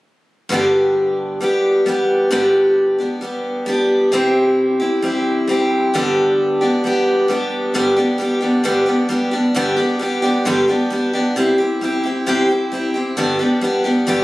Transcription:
0.49 G2 D3 G3 B3
0.53 D4 G4
1.41 G3 B3 D4 G4
1.86 G3 B3 D4 G4
2.31 G2 D3 G3 B3 D4 G4
2.98 G3 B3 D4 G4
3.21 G3 B3 D4 G4
3.66 G3 B3 D4 G4
4.12 C3 G3 C4 E4 G4
4.80 C4 E4 G4
5.02 G3 C4 E4 G4
5.48 G3 C4 E4 G4
5.94 G2 D3 G3 B3 D4 G4
6.61 G3 B3 D4 G4
6.84 G3 B3 D4 G4
7.28 G3 B3 D4 G4
7.74 G2 D3 G3 B3 D4 G4
7.96 G3 B3 D4 G4
8.18 G3 B3 D4 G4
8.41 G3 B3 D4 G4
8.64 G2 D3 G3 B3 D4 G4
8.86 G3 B3 D4 G4
9.09 G3 B3 D4 G4
9.31 G3 B3 D4 G4
9.54 G2 D3 G3 B3 D4 G4
9.76 G3 B3 D4 G4
9.99 G3 B3 D4 G4
10.22 G3 B3 D4 G4
10.45 G2 D3 G3 B3 D4 G4
10.68 G3 B3 D4 G4
10.90 G3 B3 D4 G4
11.13 G3 B3 D4 G4
11.36 C3 G3 C4 E4 G4
11.58 C4 E4 G4
11.81 G3 C4 E4 G4
12.03 C4 E4 G4
12.26 C3 G3 C4 E4 G4
12.49 C4 E4 G4
12.72 G3 C4 E4 G4
12.94 C4 E4 G4
13.17 G2 D3 G3 B3 D4 G4
13.39 G3 B3 D4 G4
13.61 G3 B3 D4 G4
13.84 G3 B3 D4 G4
14.07 G2 D3 G3 B3 D4 G4

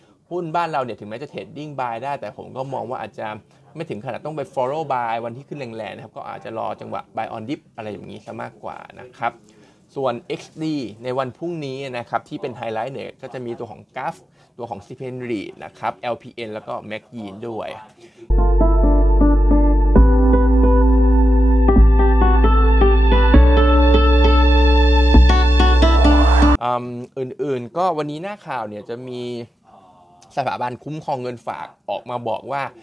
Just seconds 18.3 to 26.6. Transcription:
Already playing: G1 F4 A4 A#4 A5
18.38 F4
18.60 E4
18.83 D4
19.20 D4
19.50 D4
19.96 A1 C4 G4 B4 A5
20.33 B4
20.63 B4
21.68 G4
21.76 A1
21.99 G4
22.21 F#4
22.44 A4
22.81 G4
23.11 B4
23.34 B1 D4 A4 C#5
23.57 A4
23.94 A4
24.24 A4
25.14 B1
25.29 F#4
25.37 noise sweep
25.59 F#4
25.82 E4
26.04 D4
26.42 D4

